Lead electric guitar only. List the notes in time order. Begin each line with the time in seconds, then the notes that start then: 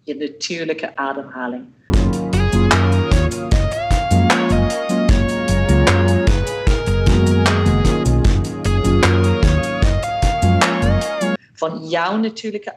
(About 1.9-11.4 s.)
2.34 G#4
2.74 A#4
3.13 C#5
3.53 D#5
3.73 F5
4.31 C#5
4.52 D#5
5.10 C#5
6.28 B4
6.68 A#4
6.88 A#4
7.47 G#4
8.66 G#4
9.05 A#4
9.44 C#5
9.84 D#5
10.04 F5
10.62 C#5
10.82 D#5
11.24 C#5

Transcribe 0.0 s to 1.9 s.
Je natuurlijke ademhaling.